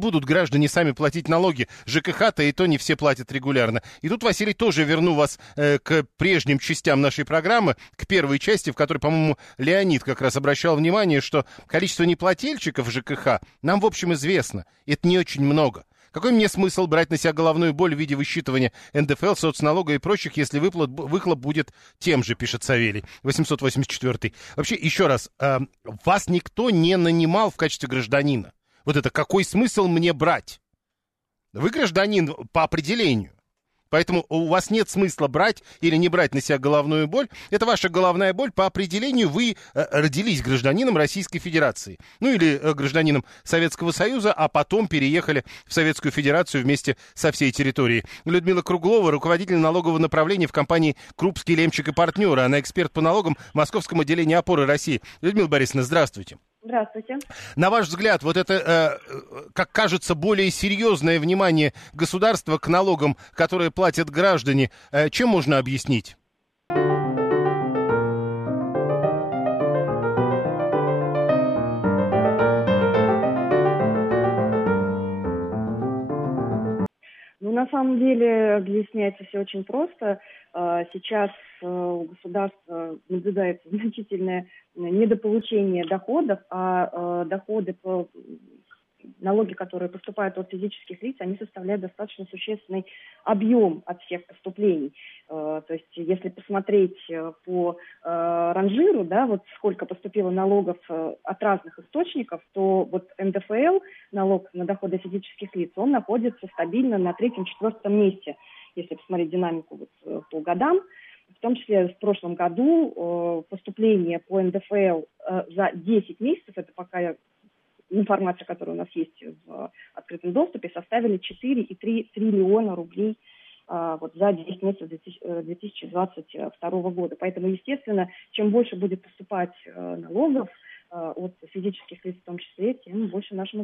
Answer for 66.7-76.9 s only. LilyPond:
<<
  \new Staff \with { instrumentName = "Grand piano" } { \time 3/4 \key c \minor \tempo 4 = 106 << { r2. | r8 c''16 d''16 ees''8 f''16 ees''16 d''16 c''8 bes'16 | b'16 c''8 d''16 b'16 c''8 d''16 ees''4 | bes'16 c''16 d''16 ees''16 d''4 c''8 ees''8 |
d''8 c''8 d''8 c''8 bes'4 | r2. | } \\ { fis'16 g'8 a'16 fis'16 g'8 a'16 bes'4 | ees'16 f'16 g'16 aes'16 g'4 f'8 aes'8 | g'8 f'8 g'8 f'8 ees'4 | d'8 g'16 a'16 bes'8 c''16 bes'16 a'16 g'8 f'16 |
fis'16 g'8 a'16 fis'16 g'8 a'16 r4 | a'4 g'8 f'8 g'8 a'8 | } >> }
  \new Staff \with { instrumentName = "Grand piano" } { \clef bass \time 3/4 \key c \minor d8 c8 d8 c8 bes,4 | c8 d8 ees8 c8 d8 bes,8 | b,8 ees8 d4 c8 bes,8 | g,8 a,8 bes,8 g,8 a,8 c8 |
d8 a,8 bes,8 a,8 g,4 | f,8 a,16 bes,16 c8 d16 c16 bes,16 a,8 g,16 | }
>>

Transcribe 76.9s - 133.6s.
Ну, на самом деле, объясняется все очень просто. Э, сейчас у государства наблюдается значительное недополучение доходов, а доходы по налоги, которые поступают от физических лиц, они составляют достаточно существенный объем от всех поступлений. Э, то есть, если посмотреть э, по э, ранжиру, да, вот сколько поступило налогов от разных источников, то вот НДФЛ, налог на доходы физических лиц, он находится стабильно на третьем-четвертом месте, если посмотреть динамику вот по годам. В том числе в прошлом году поступление по НДФЛ за 10 месяцев, это пока информация, которая у нас есть в открытом доступе, составили 4,3 триллиона рублей а, вот за 10 месяцев 2022 э, года. Поэтому, естественно, чем больше будет поступать э, налогов э, от физических лиц в том числе, тем больше нашему